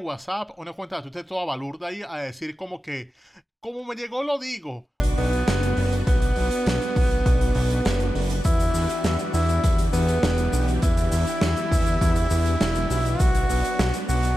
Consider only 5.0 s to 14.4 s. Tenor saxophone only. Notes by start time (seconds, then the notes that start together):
5.18 B3
6.07 B3
8.45 E4
9.34 E4
9.93 B3
10.83 E4
13.20 F#4
14.09 F#4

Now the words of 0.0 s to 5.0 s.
WhatsApp, una cuenta de Twitter toda balurda ahí a decir como que, como me llegó lo digo,